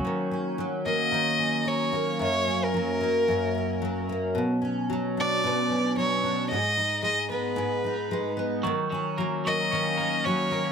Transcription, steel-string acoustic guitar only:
X:1
M:4/4
L:1/8
Q:"Swing 16ths" 1/4=112
K:D#m
V:1 name="Steel-string acoustic guitar"
D, C F, A, D, C F, A, | F,, C F, A, F,, C F, A, | B,, C F, =D B,, C F, D | G,, D G, B, G,, D G, B, |
D, C F, A, D, C F, A, |]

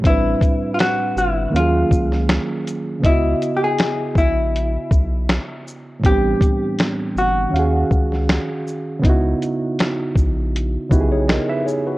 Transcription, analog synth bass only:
X:1
M:4/4
L:1/16
Q:"Swing 16ths" 1/4=80
K:D#phr
V:1 name="Analog synth bass" clef=bass
=A,,,2 z4 =G,,,2 D,,2 C,,3 z3 | C,,2 z4 A,,,4 B,,,3 z3 | =A,,,2 z4 =G,,,2 D,,2 C,,3 z3 | C,,2 z4 A,,,4 B,,,3 z3 |]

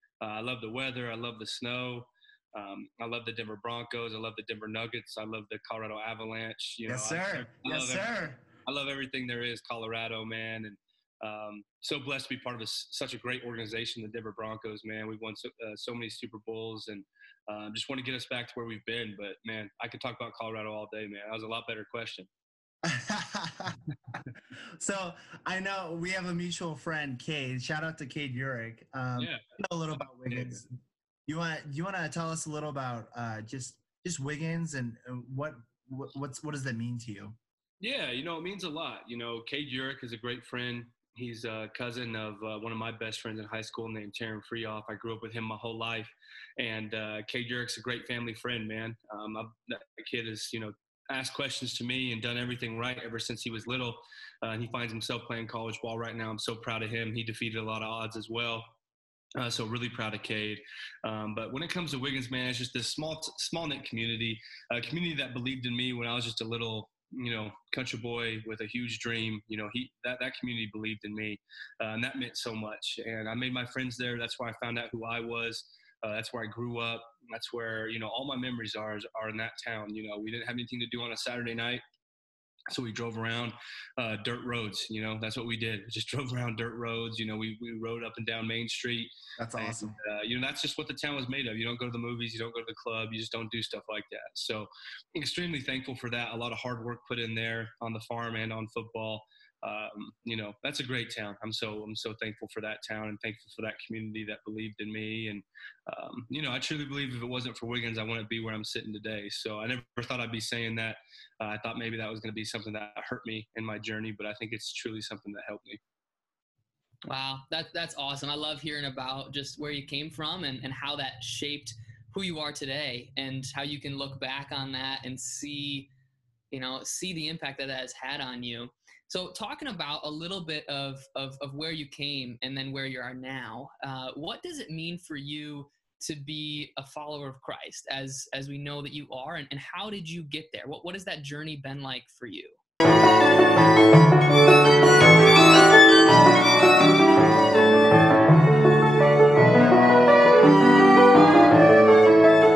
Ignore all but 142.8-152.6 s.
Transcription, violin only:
X:1
M:3/4
L:1/16
Q:1/4=166
K:D
V:1 name="Violin"
b4 a4 b2 c'2 | b3 c' d'2 e'2 g'2 f'2 | c'3 d' e'2 f'2 a'2 g'2 | b3 c' d'2 e'2 d'3 b |
b4 a6 z2 | f4 a4 f4 | e8 d4 | b4 g4 ^e4 |
e4 f2 e2 a2 f2 |]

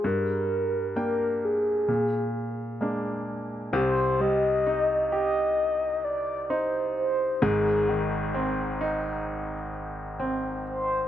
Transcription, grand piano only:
X:1
M:4/4
L:1/8
Q:1/4=65
K:Cm
V:1 name="Grand piano"
G,,2 [B,Dg]2 B,,2 [A,B,D]2 | [C,,C,] G, E G3 E2 | [A,,,A,,] E, C E3 C2 |]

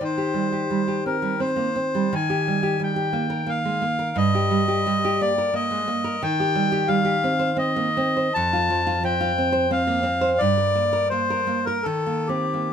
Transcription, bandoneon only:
X:1
M:3/4
L:1/16
Q:1/4=88
K:Eb
V:1 name="Bandoneon"
c6 B2 c4 | a4 g4 f4 | e6 d2 e4 | [K:Cdor] g4 f4 e4 |
a4 g4 f4 | d4 c3 B A2 G2 |]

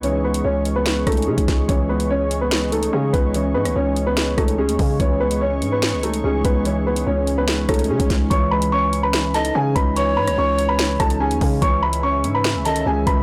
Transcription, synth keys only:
X:1
M:4/4
L:1/8
Q:1/4=145
K:C#m
V:1 name="Synth keys" clef=bass
[E,G,CD] G, C3 D C G, | E, G, C3 D C G, | E, G, C3 D C G, | E, G, C3 D C G, |
E, G, C3 D C G, | E, G, C3 D C G, | E, G, C3 D C G, | E, G, C3 D, C G, |]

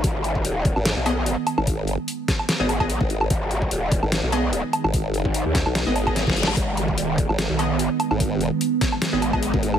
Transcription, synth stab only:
X:1
M:4/4
L:1/16
Q:"Swing 16ths" 1/4=147
K:G#m
V:1 name="Synth stab"
z8 z2 [B,Gd] z4 z | z8 z [B,Gd] z [B,Gd] z4 | z8 z2 [B,Gd] z4 z | z8 z [B,Gd] z [B,Gd] z4 |
z8 z2 [B,Gd] z4 z | z8 z [B,Gd] z [B,Gd] z4 |]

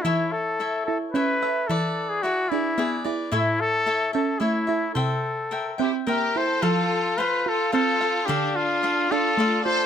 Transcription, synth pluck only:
X:1
M:3/4
L:1/8
Q:1/4=110
K:A
V:1 name="Synth pluck"
E, z2 E C e | E, z2 D B, E | A,, z2 C A, E | =C, z2 =C _B, E |
[K:Flyd] F, z2 F C f | D, z2 D A, F |]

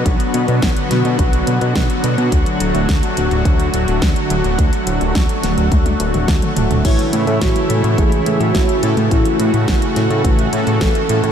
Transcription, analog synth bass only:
X:1
M:4/4
L:1/16
Q:1/4=106
K:A
V:1 name="Analog synth bass" clef=bass
B,,, z B,, B,, B,,, z B,, B,, B,,,2 B,, B,, B,,, z B,, B,, | D,, z D,,, D,,, D,, z D,,, D,,, D,,2 D,,, D,,, D,, z D,,, D,,, | D,, z D,,, D,,, D,, z D,,, D,,, D,,2 D,,, D,,, D,, z D,,, D,,, | A,,, z A,, A,, A,,, z A,, A,, A,,,2 A,, A,, A,,, z A,, A,, |
A,,, z A,, A,, A,,, z A,, A,, A,,,2 A,, A,, A,,, z A,, A,, |]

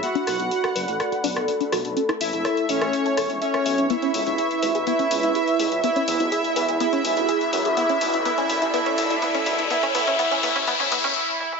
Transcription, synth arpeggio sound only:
X:1
M:4/4
L:1/16
Q:1/4=124
K:Bdor
V:1 name="Synth arpeggio sound"
B, D z F A z B A z F D z B, D F z | C E z A c z e c z A A z e e e C | B, C z E G z B G B, C z E G z B G | B, C z E G z B G B, C z E G z B G |
B, C z E B, C z E B, C z E B, C z E | B, C B, C B, C B, C B, C B, C z4 |]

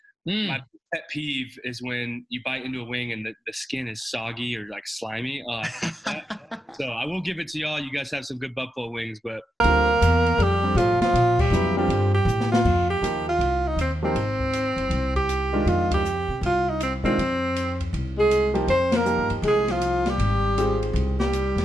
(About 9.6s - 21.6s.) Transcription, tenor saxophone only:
X:1
M:4/4
L:1/8
Q:"Swing" 1/4=159
K:Gdor
V:1 name="Tenor saxophone" clef=bass
B,4 G,2 F, F,- | F, G,2 G,3 z2 | [K:Fdor] z8 | z8 |
z8 | z4 z A,2 z | C B,2 z A, F,2 G,- | G,3 z2 G,3 |]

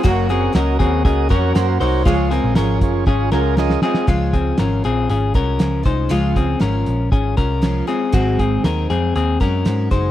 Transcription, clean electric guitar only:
X:1
M:4/4
L:1/8
Q:1/4=118
K:Db
V:1 name="Clean electric guitar"
[B,G] [CA] [DB] [CA] [DA] [DB]2 [Ec] | [A,F] [CA] [DB]2 [DA] [DB]2 [CA] | [A,F] [CA] [DB] [CA] [DA] [DB]2 [Ec] | [A,F] [CA] [DB]2 [DA] [DB]2 [CA] |
[CG] [CA] [EB] [CA] [CA] [DB]2 [Ec] |]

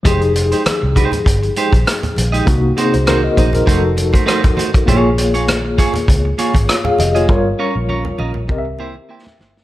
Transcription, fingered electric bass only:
X:1
M:4/4
L:1/16
Q:"Swing 16ths" 1/4=100
K:Fm
V:1 name="Fingered electric bass" clef=bass
F,,,4 z C,,2 z G,,,2 z B,,, z2 B,,,2 | C,,2 z C,,3 B,,,2 F,,,4 z4 | B,,,6- B,,, z D,,2 z A,,, z2 F,,,2 | G,,,2 z B,,,3 B,,,2 C,,4 z2 G,,,2 |]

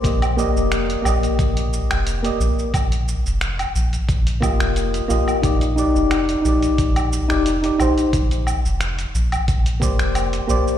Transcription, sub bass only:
X:1
M:4/4
L:1/16
Q:"Swing 16ths" 1/4=89
K:Fmix
V:1 name="Sub bass" clef=bass
B,,,2 z F,,,2 z B,,, z B,,,2 z F,,,2 z B,,, z | B,,,2 z F,,,2 z B,,, z B,,,2 z F,,,2 z B,,, z | B,,,2 z F,,,2 z B,,, z B,,,2 z F,,,2 z B,,, z | B,,,2 z F,,,2 z B,,, z B,,,2 z F,,,2 z B,,, z |]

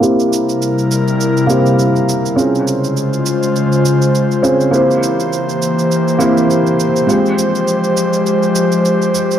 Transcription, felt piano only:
X:1
M:4/4
L:1/8
Q:"Swing 16ths" 1/4=102
K:none
V:1 name="Felt piano"
[_B,CEGc]4- [B,CEGc] [B,CEGc]3 | [C_DF_Ac]6- [CDFAc] [CDFAc] | [_B,CEGc]4- [B,CEGc] [B,CEGc]3 | [_A,CFGc]6- [A,CFGc] z |]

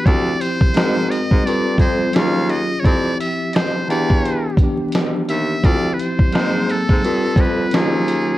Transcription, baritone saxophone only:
X:1
M:4/4
L:1/16
Q:"Swing 16ths" 1/4=86
K:Ephr
V:1 name="Baritone saxophone" clef=bass
D,,2 z2 ^G,,3 G,, =G,,2 F,,2 _E,,4 | F,,2 z4 E,,4 z4 _E,,2 | D,,2 z2 ^G,,3 G,, =G,,2 F,,2 _E,,4 |]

